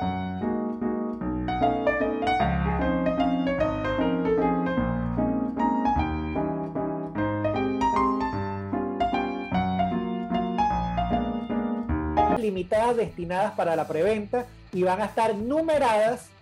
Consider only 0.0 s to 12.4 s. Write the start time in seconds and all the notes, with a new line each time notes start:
Already playing: F#5
0.01 F#2
0.41 G#3 A#3 D#4 F#4
0.81 G#3 A#3 D#4 F#4
1.21 B1
1.48 F#5
1.61 A3 B3 C#4 D#4 F5
1.87 D5
2.00 A3 B3 C#4 D#4 D#5
2.22 F5
2.27 F#5
2.40 C#2 F3 F5
2.66 G#4
2.79 F3 C4 C#4 D#4 C5
3.06 D#5
3.17 F3 C4 C#4 D#4 F5
3.47 C#5
3.58 G#1 D#5
3.85 C5
3.98 F3 C4 C#4 D#4 A#4
4.25 A4
4.37 F3 C4 C#4 D#4
4.42 G#4
4.66 C5
4.77 A#1 A#2
5.17 G#3 A#3 C4 C#4 D#4
5.56 G#3 A#3 C4 C#4 D#4 A#5
5.85 G#5
5.96 D#2 G5
6.35 E3 G3 C#4 D#4
6.75 E3 G3 C#4 D#4
7.15 G#2 C5
7.44 D#5
7.53 G#3 C4 G4 G5
7.81 A#5
7.93 G#3 C4 G4 C6
8.20 A5
8.33 G2
8.72 G3 B3 C#4 F4
9.00 F5
9.12 G3 B3 C#4 F4 G5
9.52 F#2 F#5
9.79 F5
9.91 F#3 A#3 F4
10.30 F#3 A#3 F4
10.34 F5
10.58 G#5
10.70 A#1
10.97 F5
11.10 G#3 A#3 B3 D4 F5
11.50 G#3 A#3 B3 D4
11.89 D#2
12.17 G#4 D#5 F5 G#5
12.29 F#3 G#3 C#4 D#4 F4 G#4 A#4 D#5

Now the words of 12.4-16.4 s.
limitadas destinadas para la preventa y van a estar numeradas